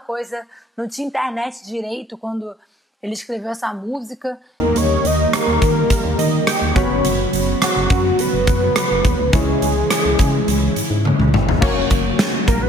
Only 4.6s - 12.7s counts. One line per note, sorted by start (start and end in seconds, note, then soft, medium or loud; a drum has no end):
4.60 4.72 E2 medium
4.60 5.29 D#3 medium
4.60 6.72 D#3 medium
4.60 6.74 G3 medium
4.60 6.71 A#3 medium
4.60 6.74 A#3 medium
4.60 6.72 D#4 medium
4.60 6.72 G4 medium
4.60 6.74 G4 medium
4.60 4.79 A#4 medium
4.60 6.18 D#5 medium
4.75 4.97 D#2 loud
4.75 5.08 C#5 loud
4.75 closed hi-hat medium
5.04 5.26 D#2 loud
5.04 5.37 D#5 loud
5.04 closed hi-hat medium
5.33 6.77 A#4 medium
5.33 cross-stick loud
5.33 closed hi-hat medium
5.47 5.58 D#2 loud
5.62 5.83 D#3 medium
5.62 kick medium
5.62 closed hi-hat medium
5.90 kick medium
5.90 closed hi-hat medium
6.04 6.15 D#2 medium
6.18 6.40 D#3 loud
6.18 6.46 D#5 medium
6.18 closed hi-hat medium
6.47 6.74 G5 medium
6.47 cross-stick loud
6.47 closed hi-hat medium
6.62 6.72 D#2 medium
6.75 6.87 F#1 medium
6.75 11.58 C#3 medium
6.75 9.31 F#3 medium
6.75 9.00 B3 medium
6.75 9.31 B3 medium
6.75 9.01 C#4 medium
6.75 9.31 F#4 medium
6.75 9.01 F#4 medium
6.75 9.01 C#5 medium
6.75 7.03 B5 medium
6.75 kick loud
6.75 closed hi-hat medium
6.90 7.01 G1 medium
7.04 7.26 F#1 loud
7.04 closed hi-hat medium
7.33 7.55 F#1 loud
7.33 closed hi-hat medium
7.62 8.22 F#4 medium
7.62 cross-stick loud
7.62 closed hi-hat medium
7.76 7.87 F#1 medium
7.90 8.12 F#2 loud
7.90 kick medium
7.90 closed hi-hat medium
8.19 9.36 B4 loud
8.19 closed hi-hat medium
8.33 8.49 F#1 medium
8.47 8.69 F#2 medium
8.47 kick medium
8.47 closed hi-hat medium
8.76 cross-stick loud
8.76 closed hi-hat medium
8.91 9.02 F#1 medium
9.05 9.15 D#2 medium
9.05 kick medium
9.05 closed hi-hat medium
9.19 9.30 D2 medium
9.32 9.55 C#2 loud
9.32 10.15 C#3 medium
9.32 11.59 E3 medium
9.32 11.57 G#3 medium
9.32 11.59 G#3 medium
9.32 11.58 C#4 medium
9.32 11.59 E4 medium
9.32 11.58 E4 medium
9.32 11.05 G#4 medium
9.32 11.58 C#5 medium
9.32 kick loud
9.32 closed hi-hat medium
9.62 9.83 C#2 medium
9.62 closed hi-hat medium
9.90 cross-stick loud
9.90 closed hi-hat medium
10.05 10.16 C#2 medium
10.19 10.40 C#3 loud
10.19 kick medium
10.19 closed hi-hat medium
10.48 10.69 C#2 medium
10.48 closed hi-hat medium
10.76 10.82 G#2 soft
10.76 closed hi-hat medium
10.90 11.12 G#2 medium
11.05 high tom medium
11.19 11.35 C#2 medium
11.19 mid tom medium
11.33 11.55 G1 medium
11.33 mid tom medium
11.49 floor tom medium
11.61 11.84 F#1 loud
11.61 12.69 C#3 medium
11.61 12.69 F#3 medium
11.61 12.69 A#3 medium
11.61 12.69 C#4 medium
11.61 12.69 F#4 medium
11.61 12.69 C#5 medium
11.61 kick loud
11.61 crash medium
11.90 12.12 F#1 medium
11.90 kick medium
11.90 closed hi-hat medium
12.19 snare loud
12.19 closed hi-hat medium
12.48 12.69 A#1 medium
12.48 12.64 A#4 medium
12.48 kick medium
12.48 closed hi-hat medium
12.62 12.69 B4 loud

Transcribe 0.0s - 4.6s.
coisa, não tinha internet direito quando ele escreveu essa música.